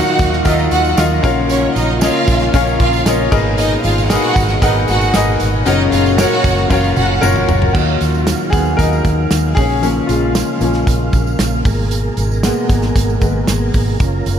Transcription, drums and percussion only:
0.19 kick, closed hi-hat, tambourine
0.33 snare
0.45 kick, closed hi-hat, tambourine
0.59 tambourine
0.71 closed hi-hat, tambourine
0.85 tambourine
0.97 snare, closed hi-hat, tambourine
1.23 kick, closed hi-hat, tambourine
1.49 closed hi-hat, tambourine
1.76 closed hi-hat, tambourine
2.01 snare, closed hi-hat, tambourine
2.27 kick, closed hi-hat, tambourine
2.39 snare, tambourine
2.54 kick, closed hi-hat, tambourine
2.67 tambourine
2.80 kick, closed hi-hat, tambourine
2.93 tambourine
3.06 snare, closed hi-hat, tambourine
3.32 kick, tambourine, crash
3.58 closed hi-hat, tambourine
3.84 closed hi-hat, tambourine
3.98 tambourine
4.10 snare, closed hi-hat, tambourine
4.36 kick, closed hi-hat, tambourine
4.48 snare, tambourine
4.62 kick, closed hi-hat, tambourine
4.88 closed hi-hat, tambourine
5.01 tambourine
5.14 snare, closed hi-hat, tambourine
5.40 closed hi-hat, tambourine
5.66 closed hi-hat, tambourine
5.92 closed hi-hat, tambourine
6.06 tambourine
6.18 snare, closed hi-hat, tambourine
6.44 kick, closed hi-hat, tambourine
6.57 snare
6.70 kick, high tom, tambourine
6.84 tambourine
6.96 mid tom, tambourine
7.23 mid tom, tambourine
7.36 mid tom
7.49 floor tom, tambourine
7.62 floor tom
7.75 kick, crash, tambourine
8.01 closed hi-hat, tambourine
8.14 tambourine
8.27 snare, closed hi-hat, tambourine
8.53 kick, closed hi-hat, tambourine
8.65 tambourine
8.79 kick, closed hi-hat, tambourine
8.93 tambourine
9.05 kick, closed hi-hat, tambourine
9.31 snare, closed hi-hat, tambourine
9.57 kick, open hi-hat, tambourine
9.83 closed hi-hat, tambourine
10.09 closed hi-hat, tambourine
10.35 snare, closed hi-hat, tambourine
10.61 closed hi-hat, tambourine
10.73 snare, tambourine
10.87 kick, closed hi-hat, tambourine
11.13 kick, closed hi-hat, tambourine
11.27 tambourine
11.39 snare, closed hi-hat, tambourine
11.65 kick, open hi-hat, tambourine
11.91 closed hi-hat, tambourine
12.17 closed hi-hat, tambourine
12.31 tambourine
12.43 snare, closed hi-hat, tambourine
12.69 kick, closed hi-hat, tambourine
12.82 snare, tambourine
12.96 kick, closed hi-hat, tambourine
13.10 tambourine
13.21 kick, closed hi-hat, tambourine
13.47 snare, closed hi-hat, tambourine
13.74 kick, open hi-hat, tambourine
14.00 kick, closed hi-hat, tambourine
14.26 closed hi-hat, tambourine

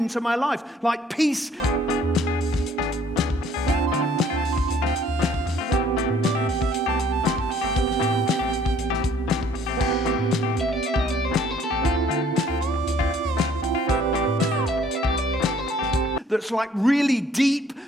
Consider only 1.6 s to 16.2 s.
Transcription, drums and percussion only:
1.64 kick, closed hi-hat
1.90 closed hi-hat
2.15 snare, closed hi-hat
2.41 open hi-hat
2.54 kick, snare
2.66 closed hi-hat
2.81 snare
2.92 closed hi-hat
3.17 snare, closed hi-hat
3.30 kick
3.43 snare, open hi-hat
3.68 kick, closed hi-hat
3.94 closed hi-hat
4.19 snare, closed hi-hat
4.45 open hi-hat
4.58 kick
4.71 closed hi-hat
4.85 snare
4.96 closed hi-hat
5.22 snare, closed hi-hat
5.34 kick
5.47 snare, open hi-hat
5.72 kick, closed hi-hat
5.98 closed hi-hat
6.24 snare, closed hi-hat
6.49 open hi-hat
6.62 kick
6.74 closed hi-hat
7.00 closed hi-hat
7.25 snare, closed hi-hat
7.38 kick
7.51 open hi-hat
7.76 kick, closed hi-hat
7.91 snare
8.03 closed hi-hat
8.28 snare, closed hi-hat
8.53 closed hi-hat
8.66 kick
8.79 closed hi-hat
8.94 snare
9.04 kick, closed hi-hat
9.30 snare, closed hi-hat
9.43 kick
9.55 open hi-hat
9.81 kick, crash
10.06 closed hi-hat
10.31 snare, closed hi-hat
10.57 closed hi-hat
10.83 closed hi-hat
10.96 kick
11.08 closed hi-hat
11.34 snare, closed hi-hat
11.60 closed hi-hat
11.85 kick, closed hi-hat
12.11 closed hi-hat
12.36 snare, closed hi-hat
12.62 closed hi-hat
12.87 closed hi-hat
13.00 kick
13.14 closed hi-hat
13.38 snare, closed hi-hat
13.64 closed hi-hat
13.89 kick, closed hi-hat
14.15 closed hi-hat
14.40 snare, closed hi-hat
14.66 closed hi-hat
14.91 closed hi-hat
15.04 kick
15.17 closed hi-hat
15.42 snare, closed hi-hat
15.68 closed hi-hat
15.82 snare
15.93 kick, closed hi-hat

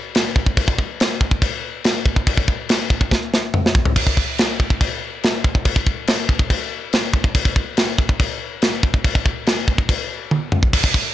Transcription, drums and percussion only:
0.15 snare, china
0.36 kick
0.46 kick
0.57 kick, china
0.68 kick
0.79 kick
1.00 snare, china
1.21 kick
1.31 kick
1.42 kick, china
1.84 snare, china
2.06 kick
2.16 kick
2.27 kick, china
2.37 kick
2.48 kick
2.69 snare, china
2.90 kick
3.01 kick
3.11 kick, snare
3.34 snare
3.54 mid tom
3.66 snare
3.75 kick
3.85 floor tom
3.96 kick, crash, china
4.07 kick
4.17 kick
4.38 snare, china
4.60 kick
4.70 kick
4.81 kick, china
5.23 snare, china
5.44 kick
5.55 kick
5.65 kick, china
5.76 kick
5.87 kick
6.07 snare, china
6.29 kick
6.39 kick
6.50 kick, china
6.93 snare, china
7.14 kick
7.24 kick
7.35 kick, china
7.45 kick
7.56 kick
7.77 snare, china
7.98 kick
8.09 kick
8.20 kick, china
8.62 snare, china
8.83 kick
8.94 kick
9.04 kick, china
9.15 kick
9.26 kick
9.47 snare, china
9.68 kick
9.78 kick
9.89 kick, china
10.31 high tom
10.52 mid tom
10.63 kick
10.73 kick, crash, china
10.84 kick
10.94 kick

